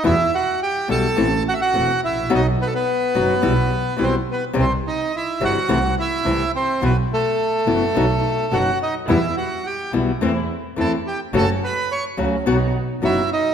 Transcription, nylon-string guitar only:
X:1
M:4/4
L:1/8
Q:1/4=106
K:Em
V:1 name="Nylon-string guitar"
[B,,E,G,B,E] z2 [B,,E,G,B,E] [E,A,CE] z [E,A,CE] z | [B,,F,B,^DF] z2 [B,,F,B,DF] [B,,E,G,B,E] z [B,,E,G,B,E] z | [C,E,G,CE] z2 [C,E,G,CE] [C,E,A,CE] z [C,E,A,CE] z | [B,,E,B,EF] z2 [B,,E,B,EF] [B,,F,B,^DF] z [B,,F,B,DF] z |
[B,,E,G,B,E] z2 [B,,E,G,B,E] [E,A,CE] z [E,A,CE] z | [^C,F,A,^CF] z2 [C,F,A,CF] [B,,F,B,^DF] z [B,,F,B,DF] z |]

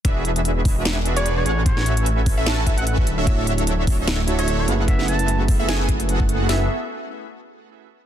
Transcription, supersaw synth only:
X:1
M:4/4
L:1/16
Q:"Swing 16ths" 1/4=149
K:F#m
V:1 name="Supersaw synth"
[DFGBe]2 [DFGBe]4- [DFGBe] [DFGBe]4 [DFGBd]3 [CFABf]2- | [CFABf]2 [CFABe]4- [CFABe] [CFABe] [CFABa] z [CFABe] [CFABe]3 z [DFAce] | [DFAce]2 [DFAce]4- [DFAce] [DFAce]4 [DFAce]3 [B,FGAf]2- | [B,FGAf]2 [B,FGAe]4- [B,FGAe] [B,FGAe] [B,FGAg] z3 [B,FGAf]4 |
[B,FGAe]2 z12 z2 |]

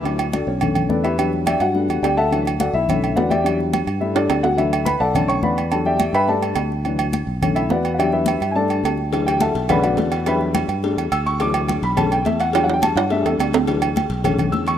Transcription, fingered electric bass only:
X:1
M:4/4
L:1/8
Q:1/4=211
K:D
V:1 name="Fingered electric bass" clef=bass
D,,3 B,,,3 E,,2- | E,,3 G,,2 E,, D,,2- | D,,3 B,,,3 E,,2- | E,,3 G,,3 D,,2- |
D,,3 B,,,3 E,,2- | E,,3 G,,3 D,,2- | D,,3 B,,,3 E,,2- | E,,3 G,,3 D,,2- |
D,,3 B,,,3 E,,2- | E,,3 G,,2 E,, D,,2- | D,,3 B,,,3 E,,2- | E,,3 G,,2 E,, D,,2- |
D,,3 B,,,3 E,,2 |]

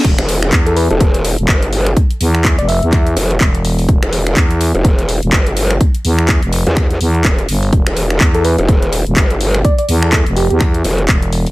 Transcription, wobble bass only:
X:1
M:4/4
L:1/16
Q:"Swing 16ths" 1/4=125
K:Ephr
V:1 name="Wobble bass" clef=bass
z E,,,3 z3 E,,,4 z G,,,4 | z8 z2 F,,,2 z4 | z E,,,3 z3 E,,,4 z G,,,4 | z6 z E,,3 z2 E,,,2 z2 |
z E,,,3 z3 E,,,4 z G,,,4 | z8 z2 F,,,2 z4 |]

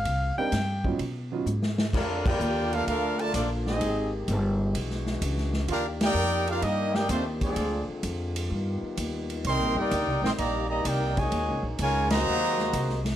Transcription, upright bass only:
X:1
M:4/4
L:1/8
Q:"Swing" 1/4=128
K:Bb
V:1 name="Upright bass" clef=bass
C,, z G,,2 =B,,2 _A,,2 | F,,2 E,,2 D,,2 B,,,2 | _A,,,2 G,,,2 =B,,,2 _D,,2 | E,,2 F,,2 G,,2 E,,2 |
D,, z F,,2 G,, z ^D,,2 | (3C,, B,,, G,,, (3D,, C,, B,,, B,,,2 C,,2 | (3E,, _D,, B,,, D,,2 E,,2 C,,2 |]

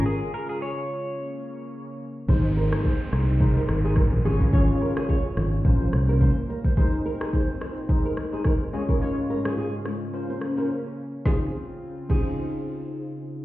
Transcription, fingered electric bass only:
X:1
M:4/4
L:1/16
Q:"Swing 16ths" 1/4=107
K:Db
V:1 name="Fingered electric bass" clef=bass
z16 | A,,,4 z2 C,,4 A,,,3 B,,, A,,,2- | A,,,2 z4 A,,,2 B,,,2 C,,3 z3 | z16 |
z16 | z16 |]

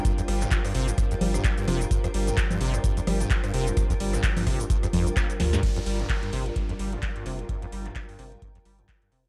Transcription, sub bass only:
X:1
M:4/4
L:1/8
Q:"Swing 16ths" 1/4=129
K:Gm
V:1 name="Sub bass" clef=bass
z G,,, z G,,, G,,, G,,, z F,,, | z G,,, z G,,, G,,, G,,, z F,,, | z G,,, z G,,, G,,, G,,, z D,, | z G,,, z G,,, G,,, G,,, z F,,, |
z G,,, z G,,, G,,, G,,, z F,,, |]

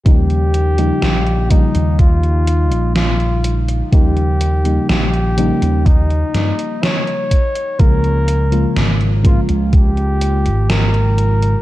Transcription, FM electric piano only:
X:1
M:4/4
L:1/16
Q:1/4=62
K:Ebmix
V:1 name="FM electric piano" clef=bass
[D,F,G,B,E]3 [D,F,G,B,E]3 [D,F,G,B,E]8- [D,F,G,B,E]2 | [D,F,G,B,E]3 [D,F,G,B,E]3 [D,F,G,B,E]8 z2 | [D,F,A,B,F]3 [D,F,A,B,F]3 [D,F,A,B,F]8- [D,F,A,B,F]2 |]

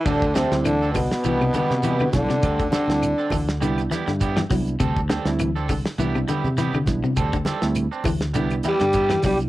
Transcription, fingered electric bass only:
X:1
M:4/4
L:1/16
Q:"Swing 16ths" 1/4=101
K:Clyd
V:1 name="Fingered electric bass" clef=bass
D,,3 D,,3 C,, z C,,2 z C,3 B,,, z | D,,2 z D,,2 z D,,2 C,,2 z G,,3 C,,2 | D,,3 D,,3 C,, z C,,2 z C,3 B,,, z | D,,2 z D,,2 z D,,2 C,,2 z G,,3 C,,2 |]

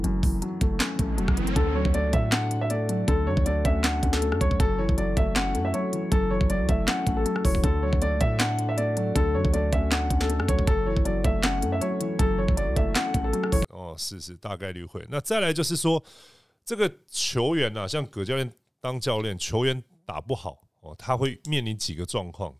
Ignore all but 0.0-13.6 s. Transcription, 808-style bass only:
X:1
M:4/4
L:1/16
Q:1/4=158
K:Dlyd
V:1 name="808-style bass" clef=bass
F,,,2 F,,,2 z2 F,,,2 z2 A,,,2 E,,, F,,,3 | D,,3 D,,2 C,, A,,8- A,,2 | D,,2 F,, D,,3 D,,4 D,,3 F,, D,,2 | F,,,3 F,,,3 F,,,4 F,,2 z4 |
F,,,3 F,,,2 C,, F,,,2 z2 A,,,2 z2 E,,,2 | D,,3 D,,2 C,, A,,8- A,,2 | D,,2 F,, D,,3 D,,4 D,,3 F,, D,,2 | F,,,3 F,,,3 F,,,4 F,,2 z4 |
F,,,3 F,,,2 C,, F,,,2 z2 A,,,2 z2 E,,,2 |]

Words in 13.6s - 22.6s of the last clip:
哦，是是，大概率会。那再来就是说，这个球员啊，像葛教练当教练，球员打不好哦，他会面临几个状况。